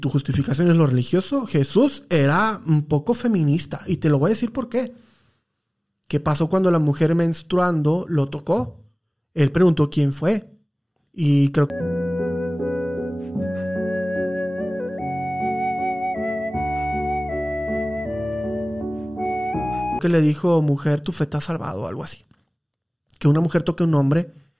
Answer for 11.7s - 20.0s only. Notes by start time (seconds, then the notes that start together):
Already playing: F2 B3 C#4 G#4 C#5
11.80 F2 B4
12.19 B3 G#4
12.59 C#4 G#4 B4
12.97 B3 G#4
13.35 F#2 C#5
13.75 A3 F#4
14.16 C#4 F#4
14.58 A3 F#4 D5
14.71 C#5
14.80 B4
14.89 C#5
14.98 C#3 F#5
15.40 A3 F#4
15.78 C#4 F#4
16.15 A3 F#4 E5
16.52 D2 F#5
16.91 A3 F#4
17.29 D4 F#4 E5
17.67 A3 F#4
18.05 A2 D5
18.43 A3 F#4
18.81 D4 F#4
19.17 A3 F#4 F#5
19.53 B1 G#5
19.92 B3 F#4